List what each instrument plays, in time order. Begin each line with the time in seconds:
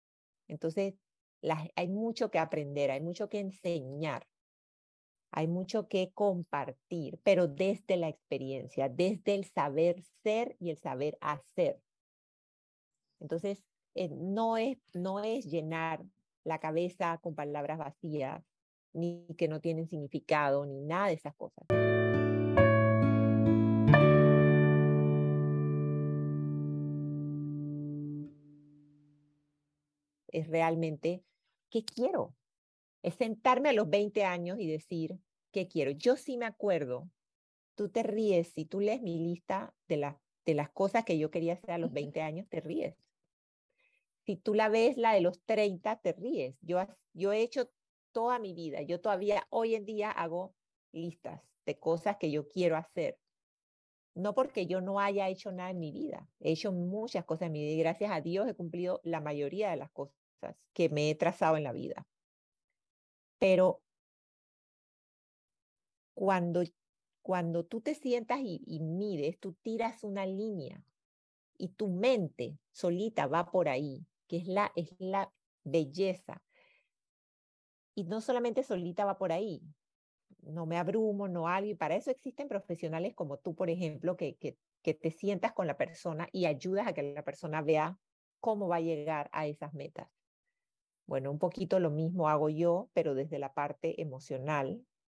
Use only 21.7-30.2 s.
Already playing: steel-string acoustic guitar A2 F#4, grand piano D5
21.72 steel-string acoustic guitar A3
22.14 steel-string acoustic guitar D4
22.57 steel-string acoustic guitar A2, grand piano C#5
23.02 steel-string acoustic guitar C#4
23.46 steel-string acoustic guitar E4
23.88 steel-string acoustic guitar D3
23.93 steel-string acoustic guitar A3, grand piano D5
23.97 steel-string acoustic guitar D4 F#4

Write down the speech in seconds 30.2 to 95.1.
Es realmente, ¿qué quiero? Es sentarme a los 20 años y decir, ¿qué quiero? Yo sí me acuerdo, tú te ríes, si tú lees mi lista de, la, de las cosas que yo quería hacer a los 20 años, te ríes. Si tú la ves, la de los 30, te ríes. Yo, yo he hecho toda mi vida, yo todavía hoy en día hago listas de cosas que yo quiero hacer. No porque yo no haya hecho nada en mi vida, he hecho muchas cosas en mi vida y gracias a Dios he cumplido la mayoría de las cosas que me he trazado en la vida. Pero cuando, cuando tú te sientas y, y mides, tú tiras una línea y tu mente solita va por ahí, que es la, es la belleza. Y no solamente solita va por ahí, no me abrumo, no algo, y para eso existen profesionales como tú, por ejemplo, que, que, que te sientas con la persona y ayudas a que la persona vea cómo va a llegar a esas metas. Bueno, un poquito lo mismo hago yo, pero desde la parte emocional